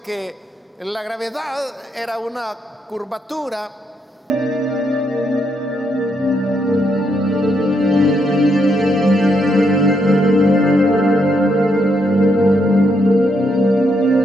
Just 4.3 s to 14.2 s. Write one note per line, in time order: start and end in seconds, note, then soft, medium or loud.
4.30 7.74 C4 medium
4.30 14.25 A#4 medium
4.30 7.33 D5 medium
4.30 5.58 D#5 medium
5.58 11.89 G3 medium
5.77 11.89 D4 medium
5.98 11.90 A4 medium
6.56 14.14 C5 medium
6.79 14.25 F5 medium
11.88 14.25 C4 medium
12.61 14.25 D5 medium
13.55 14.25 D#5 medium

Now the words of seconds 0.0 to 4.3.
que la gravedad era una curvatura